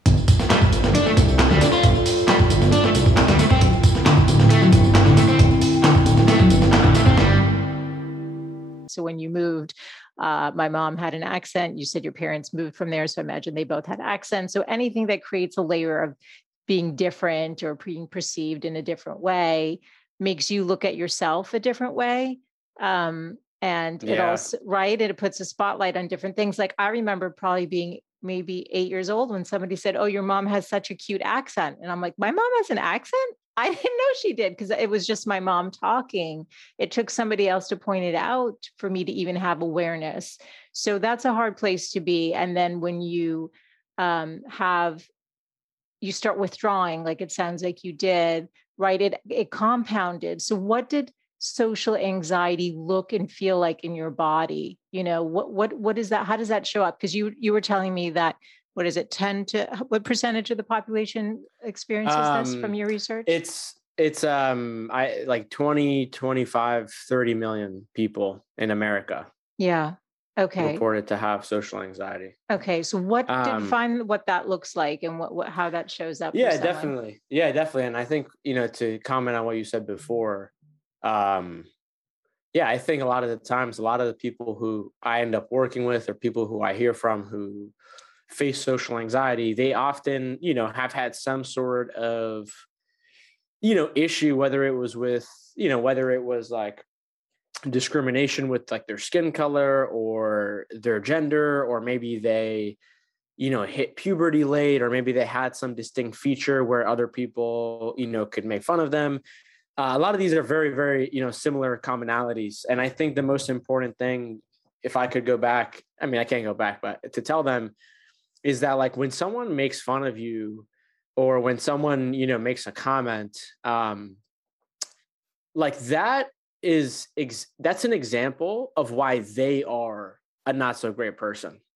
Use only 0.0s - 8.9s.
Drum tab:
HH |x-x-x-x-x-x-x-x-|x-o-x-x-x-x-xxx-|x-x-x-x-x-x-x-x-|x-o-x-x-x-x-x-x-|
TB |xxxxxxxxxxxxxxxx|xxxxxxxxxxxxxxxx|xxxxxxxxxxxxxxxx|xxxxxxxxxxxxxxx-|
CP |----x-------x---|----x-------x---|----x-------x---|----x-------x---|
SD |---oo--o----ooo-|----o--o-o--ooo-|---oo--o----ooo-|----o--oo--oo-o-|
BD |o-o--o----o-----|o----o-----o---o|o-o--o----o-----|o----o---o---o-o|

HH |----------------|
TB |----------------|
CP |----------------|
SD |o---------------|
BD |----------------|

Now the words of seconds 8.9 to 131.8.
So when you moved, uh, my mom had an accent. You said your parents moved from there. So I imagine they both had accents. So anything that creates a layer of being different or being perceived in a different way makes you look at yourself a different way. Um, and it also right and it puts a spotlight on different things. Like i remember probably being maybe eight years old when somebody said oh your mom has such a cute accent. And i'm like my mom has an accent? I didn't know she did because it was just my mom talking. It took somebody else to point it out for me to even have awareness. So that's a hard place to be. And then when you um, have you start withdrawing like it sounds like you did right? It it compounded. So what did social anxiety look and feel like in your body? You know what what what is that how does that show up? Because you you were telling me that what is it 10 to what percentage of the population experiences this Um, from your research? It's it's um I like 20, 25, 30 million people in America. Yeah okay reported to have social anxiety. okay so what Um, define what that looks like and what, what how that shows up Yeah, definitely. Yeah, definitely. And I think, you know, to comment on what you said before, um, yeah, I think a lot of the times, a lot of the people who I end up working with or people who I hear from who face social anxiety, they often, you know, have had some sort of, you know, issue, whether it was with, you know, whether it was like discrimination with like their skin color or their gender, or maybe they, you know, hit puberty late, or maybe they had some distinct feature where other people, you know, could make fun of them. Uh, a lot of these are very, very, you know, similar commonalities. And I think the most important thing, if I could go back, I mean, I can't go back, but to tell them is that like when someone makes fun of you or when someone, you know, makes a comment, um, like that is, ex- that's an example of why they are a not so great person.